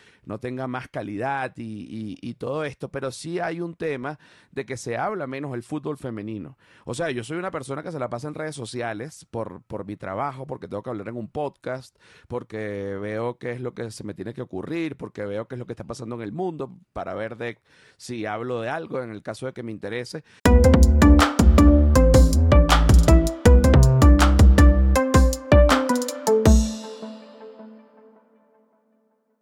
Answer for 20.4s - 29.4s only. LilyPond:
<<
  \new Staff \with { instrumentName = "Synth pluck" } { \time 4/4 \key a \minor \tempo 4 = 160 <b b'>8 <c' c''>4 <d' d''>4. <d' d''>8 r8 | <c' c''>8 <c' c''>4 <d' d''>4. <e' e''>8 r8 | <b b'>8 <c' c''>4 <d' d''>4. <d' d''>8 r8 | <c' c''>8 <c' c''>4 <d' d''>8 <c' c''>8 <b b'>4 <a a'>8 |
a2. r4 | r1 | }
  \new Staff \with { instrumentName = "808-style bass" } { \clef bass \time 4/4 \key a \minor d,8 d,16 d,8. d,8 r8 d,8 d,4 | a,,8 a,,8 e,8 a,,4 a,,8 a,,8 r8 | c,8 c,16 c8. c,4 c,8 c,4 | r1 |
r1 | r1 | }
  \new DrumStaff \with { instrumentName = "Drums" } \drummode { \time 4/4 <hh bd>8 hh16 bd16 hh8 <hh bd>8 <hc hh>8 <hh bd>8 <hh bd>4 | hh8 <hho bd>8 hh8 bd8 <hc hh>8 <hh bd>32 hh32 hh32 hh32 <hh bd>8 hh8 | <hh bd>8 hh16 bd16 hh8 <hh bd>8 <hc hh>8 <hh bd>8 <hh bd>4 | hh8 <hho bd>8 hh8 bd8 \tuplet 3/2 { <hc hh>16 r16 r16 hh16 hh16 hh16 } hh8 hh8 |
<cymc bd>4 r4 r4 r4 | r4 r4 r4 r4 | }
>>